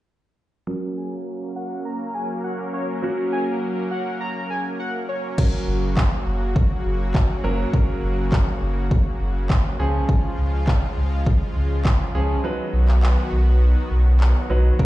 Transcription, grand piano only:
0, 0, Header, 1, 2, 480
1, 0, Start_track
1, 0, Key_signature, 6, "major"
1, 0, Tempo, 588235
1, 552, Time_signature, 4, 2, 24, 8
1, 12118, End_track
2, 0, Start_track
2, 0, Title_t, "Grand piano"
2, 0, Program_c, 0, 0
2, 547, Note_on_c, 0, 54, 71
2, 551, Note_on_c, 0, 61, 63
2, 555, Note_on_c, 0, 70, 78
2, 2437, Note_off_c, 0, 54, 0
2, 2439, Note_off_c, 0, 61, 0
2, 2441, Note_off_c, 0, 70, 0
2, 2467, Note_on_c, 0, 54, 73
2, 2472, Note_on_c, 0, 61, 66
2, 2476, Note_on_c, 0, 66, 79
2, 4117, Note_off_c, 0, 54, 0
2, 4119, Note_off_c, 0, 61, 0
2, 4121, Note_off_c, 0, 66, 0
2, 4389, Note_on_c, 0, 54, 82
2, 4391, Note_on_c, 0, 61, 76
2, 4393, Note_on_c, 0, 70, 89
2, 5133, Note_off_c, 0, 54, 0
2, 5134, Note_off_c, 0, 61, 0
2, 5135, Note_off_c, 0, 70, 0
2, 6069, Note_on_c, 0, 54, 89
2, 6071, Note_on_c, 0, 61, 77
2, 6073, Note_on_c, 0, 70, 95
2, 6256, Note_off_c, 0, 54, 0
2, 6257, Note_off_c, 0, 61, 0
2, 6258, Note_off_c, 0, 70, 0
2, 6310, Note_on_c, 0, 54, 83
2, 6312, Note_on_c, 0, 61, 74
2, 6314, Note_on_c, 0, 70, 88
2, 7053, Note_off_c, 0, 54, 0
2, 7054, Note_off_c, 0, 61, 0
2, 7055, Note_off_c, 0, 70, 0
2, 7990, Note_on_c, 0, 53, 90
2, 7991, Note_on_c, 0, 61, 79
2, 7994, Note_on_c, 0, 68, 101
2, 8759, Note_off_c, 0, 53, 0
2, 8759, Note_off_c, 0, 61, 0
2, 8761, Note_off_c, 0, 68, 0
2, 9910, Note_on_c, 0, 53, 83
2, 9912, Note_on_c, 0, 61, 80
2, 9914, Note_on_c, 0, 68, 98
2, 10096, Note_off_c, 0, 53, 0
2, 10097, Note_off_c, 0, 61, 0
2, 10098, Note_off_c, 0, 68, 0
2, 10149, Note_on_c, 0, 54, 84
2, 10151, Note_on_c, 0, 63, 78
2, 10153, Note_on_c, 0, 71, 92
2, 10893, Note_off_c, 0, 54, 0
2, 10894, Note_off_c, 0, 63, 0
2, 10895, Note_off_c, 0, 71, 0
2, 11829, Note_on_c, 0, 54, 84
2, 11831, Note_on_c, 0, 63, 77
2, 11834, Note_on_c, 0, 71, 90
2, 12016, Note_off_c, 0, 54, 0
2, 12017, Note_off_c, 0, 63, 0
2, 12018, Note_off_c, 0, 71, 0
2, 12069, Note_on_c, 0, 54, 82
2, 12071, Note_on_c, 0, 61, 73
2, 12073, Note_on_c, 0, 70, 90
2, 12118, Note_off_c, 0, 54, 0
2, 12118, Note_off_c, 0, 61, 0
2, 12118, Note_off_c, 0, 70, 0
2, 12118, End_track
0, 0, End_of_file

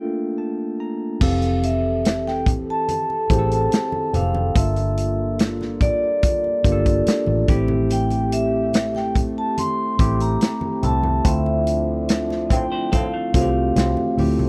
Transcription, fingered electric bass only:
0, 0, Header, 1, 3, 480
1, 0, Start_track
1, 0, Tempo, 836820
1, 695, Time_signature, 4, 2, 24, 8
1, 8310, End_track
2, 0, Start_track
2, 0, Title_t, "Fingered electric bass"
2, 0, Program_c, 0, 33
2, 695, Note_on_c, 0, 29, 103
2, 1512, Note_off_c, 0, 29, 0
2, 1892, Note_on_c, 0, 33, 87
2, 2102, Note_off_c, 0, 33, 0
2, 2372, Note_on_c, 0, 29, 82
2, 2582, Note_off_c, 0, 29, 0
2, 2613, Note_on_c, 0, 31, 101
2, 3431, Note_off_c, 0, 31, 0
2, 3812, Note_on_c, 0, 31, 99
2, 4021, Note_off_c, 0, 31, 0
2, 4171, Note_on_c, 0, 33, 95
2, 4277, Note_off_c, 0, 33, 0
2, 4293, Note_on_c, 0, 33, 104
2, 5231, Note_off_c, 0, 33, 0
2, 5731, Note_on_c, 0, 33, 89
2, 5941, Note_off_c, 0, 33, 0
2, 6212, Note_on_c, 0, 36, 86
2, 6421, Note_off_c, 0, 36, 0
2, 6452, Note_on_c, 0, 38, 90
2, 7270, Note_off_c, 0, 38, 0
2, 7653, Note_on_c, 0, 36, 90
2, 7861, Note_off_c, 0, 36, 0
2, 7892, Note_on_c, 0, 36, 93
2, 7997, Note_off_c, 0, 36, 0
2, 8131, Note_on_c, 0, 38, 81
2, 8236, Note_off_c, 0, 38, 0
2, 8255, Note_on_c, 0, 36, 78
2, 8310, Note_off_c, 0, 36, 0
2, 8310, End_track
3, 0, Start_track
3, 0, Title_t, "Muted fingered electric bass strokes"
3, 4053, Note_on_c, 9, 29, 49
3, 4110, Note_off_c, 9, 29, 0
3, 8310, End_track
0, 0, End_of_file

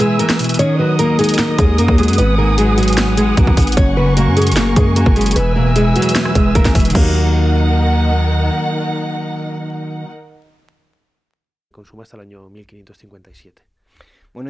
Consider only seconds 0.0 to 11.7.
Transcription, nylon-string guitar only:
0, 0, Header, 1, 2, 480
1, 0, Start_track
1, 0, Tempo, 397351
1, 715, Time_signature, 4, 2, 24, 8
1, 14141, End_track
2, 0, Start_track
2, 0, Title_t, "Nylon-string guitar"
2, 0, Program_c, 0, 24
2, 0, Note_on_c, 0, 68, 87
2, 6, Note_on_c, 0, 56, 68
2, 205, Note_off_c, 0, 68, 0
2, 210, Note_off_c, 0, 56, 0
2, 235, Note_on_c, 0, 70, 77
2, 245, Note_on_c, 0, 58, 67
2, 445, Note_off_c, 0, 70, 0
2, 450, Note_off_c, 0, 58, 0
2, 714, Note_on_c, 0, 73, 95
2, 724, Note_on_c, 0, 61, 79
2, 924, Note_off_c, 0, 73, 0
2, 930, Note_off_c, 0, 61, 0
2, 956, Note_on_c, 0, 71, 65
2, 966, Note_on_c, 0, 59, 54
2, 1165, Note_off_c, 0, 71, 0
2, 1170, Note_off_c, 0, 59, 0
2, 1196, Note_on_c, 0, 70, 79
2, 1206, Note_on_c, 0, 58, 71
2, 1405, Note_off_c, 0, 70, 0
2, 1411, Note_off_c, 0, 58, 0
2, 1434, Note_on_c, 0, 68, 78
2, 1445, Note_on_c, 0, 56, 60
2, 1644, Note_off_c, 0, 68, 0
2, 1650, Note_off_c, 0, 56, 0
2, 1674, Note_on_c, 0, 70, 89
2, 1684, Note_on_c, 0, 58, 68
2, 1884, Note_off_c, 0, 70, 0
2, 1890, Note_off_c, 0, 58, 0
2, 1914, Note_on_c, 0, 68, 91
2, 1923, Note_on_c, 0, 56, 70
2, 2124, Note_off_c, 0, 68, 0
2, 2129, Note_off_c, 0, 56, 0
2, 2156, Note_on_c, 0, 70, 80
2, 2165, Note_on_c, 0, 58, 61
2, 2365, Note_off_c, 0, 70, 0
2, 2370, Note_off_c, 0, 58, 0
2, 2397, Note_on_c, 0, 68, 77
2, 2407, Note_on_c, 0, 56, 59
2, 2606, Note_off_c, 0, 68, 0
2, 2611, Note_off_c, 0, 56, 0
2, 2636, Note_on_c, 0, 71, 100
2, 2645, Note_on_c, 0, 59, 78
2, 2845, Note_off_c, 0, 71, 0
2, 2850, Note_off_c, 0, 59, 0
2, 2876, Note_on_c, 0, 70, 75
2, 2885, Note_on_c, 0, 58, 55
2, 3085, Note_off_c, 0, 70, 0
2, 3090, Note_off_c, 0, 58, 0
2, 3114, Note_on_c, 0, 68, 87
2, 3124, Note_on_c, 0, 56, 74
2, 3324, Note_off_c, 0, 68, 0
2, 3329, Note_off_c, 0, 56, 0
2, 3353, Note_on_c, 0, 66, 75
2, 3363, Note_on_c, 0, 54, 56
2, 3805, Note_off_c, 0, 66, 0
2, 3810, Note_off_c, 0, 54, 0
2, 3835, Note_on_c, 0, 68, 97
2, 3845, Note_on_c, 0, 56, 73
2, 4045, Note_off_c, 0, 68, 0
2, 4050, Note_off_c, 0, 56, 0
2, 4074, Note_on_c, 0, 70, 78
2, 4084, Note_on_c, 0, 58, 60
2, 4284, Note_off_c, 0, 70, 0
2, 4289, Note_off_c, 0, 58, 0
2, 4554, Note_on_c, 0, 73, 98
2, 4564, Note_on_c, 0, 61, 83
2, 4764, Note_off_c, 0, 73, 0
2, 4770, Note_off_c, 0, 61, 0
2, 4794, Note_on_c, 0, 71, 66
2, 4804, Note_on_c, 0, 59, 56
2, 5004, Note_off_c, 0, 71, 0
2, 5009, Note_off_c, 0, 59, 0
2, 5036, Note_on_c, 0, 70, 81
2, 5046, Note_on_c, 0, 58, 70
2, 5245, Note_off_c, 0, 70, 0
2, 5251, Note_off_c, 0, 58, 0
2, 5275, Note_on_c, 0, 68, 79
2, 5285, Note_on_c, 0, 56, 56
2, 5485, Note_off_c, 0, 68, 0
2, 5490, Note_off_c, 0, 56, 0
2, 5515, Note_on_c, 0, 70, 76
2, 5524, Note_on_c, 0, 58, 64
2, 5724, Note_off_c, 0, 70, 0
2, 5730, Note_off_c, 0, 58, 0
2, 5755, Note_on_c, 0, 68, 93
2, 5764, Note_on_c, 0, 56, 61
2, 5964, Note_off_c, 0, 68, 0
2, 5969, Note_off_c, 0, 56, 0
2, 5993, Note_on_c, 0, 70, 77
2, 6003, Note_on_c, 0, 58, 62
2, 6204, Note_off_c, 0, 70, 0
2, 6209, Note_off_c, 0, 58, 0
2, 6236, Note_on_c, 0, 68, 81
2, 6245, Note_on_c, 0, 56, 57
2, 6445, Note_off_c, 0, 68, 0
2, 6450, Note_off_c, 0, 56, 0
2, 6476, Note_on_c, 0, 71, 104
2, 6486, Note_on_c, 0, 59, 88
2, 6685, Note_off_c, 0, 71, 0
2, 6691, Note_off_c, 0, 59, 0
2, 6714, Note_on_c, 0, 70, 71
2, 6724, Note_on_c, 0, 58, 57
2, 6924, Note_off_c, 0, 70, 0
2, 6930, Note_off_c, 0, 58, 0
2, 6957, Note_on_c, 0, 68, 92
2, 6966, Note_on_c, 0, 56, 70
2, 7165, Note_off_c, 0, 68, 0
2, 7171, Note_off_c, 0, 56, 0
2, 7197, Note_on_c, 0, 66, 74
2, 7207, Note_on_c, 0, 54, 60
2, 7647, Note_off_c, 0, 66, 0
2, 7652, Note_off_c, 0, 54, 0
2, 7676, Note_on_c, 0, 68, 90
2, 7686, Note_on_c, 0, 56, 71
2, 7885, Note_off_c, 0, 68, 0
2, 7891, Note_off_c, 0, 56, 0
2, 7916, Note_on_c, 0, 70, 77
2, 7926, Note_on_c, 0, 58, 63
2, 8125, Note_off_c, 0, 70, 0
2, 8131, Note_off_c, 0, 58, 0
2, 8397, Note_on_c, 0, 58, 85
2, 9788, Note_off_c, 0, 58, 0
2, 14141, End_track
0, 0, End_of_file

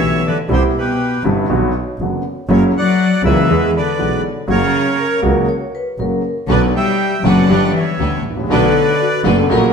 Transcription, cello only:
0, 0, Header, 1, 2, 480
1, 0, Start_track
1, 0, Key_signature, 2, "minor"
1, 0, Tempo, 500000
1, 473, Time_signature, 4, 2, 24, 8
1, 9340, End_track
2, 0, Start_track
2, 0, Title_t, "Cello"
2, 0, Program_c, 0, 42
2, 0, Note_on_c, 0, 52, 69
2, 204, Note_off_c, 0, 52, 0
2, 267, Note_on_c, 0, 50, 57
2, 368, Note_off_c, 0, 50, 0
2, 497, Note_on_c, 0, 48, 65
2, 600, Note_off_c, 0, 48, 0
2, 722, Note_on_c, 0, 47, 55
2, 1166, Note_off_c, 0, 47, 0
2, 2399, Note_on_c, 0, 49, 71
2, 2506, Note_off_c, 0, 49, 0
2, 2636, Note_on_c, 0, 54, 79
2, 3078, Note_off_c, 0, 54, 0
2, 3136, Note_on_c, 0, 52, 80
2, 3569, Note_off_c, 0, 52, 0
2, 3611, Note_on_c, 0, 50, 58
2, 4045, Note_off_c, 0, 50, 0
2, 4320, Note_on_c, 0, 49, 89
2, 4993, Note_off_c, 0, 49, 0
2, 6213, Note_on_c, 0, 50, 65
2, 6326, Note_off_c, 0, 50, 0
2, 6466, Note_on_c, 0, 55, 77
2, 6919, Note_off_c, 0, 55, 0
2, 6925, Note_on_c, 0, 54, 78
2, 7388, Note_off_c, 0, 54, 0
2, 7417, Note_on_c, 0, 52, 59
2, 7873, Note_off_c, 0, 52, 0
2, 8148, Note_on_c, 0, 50, 87
2, 8832, Note_off_c, 0, 50, 0
2, 9340, End_track
0, 0, End_of_file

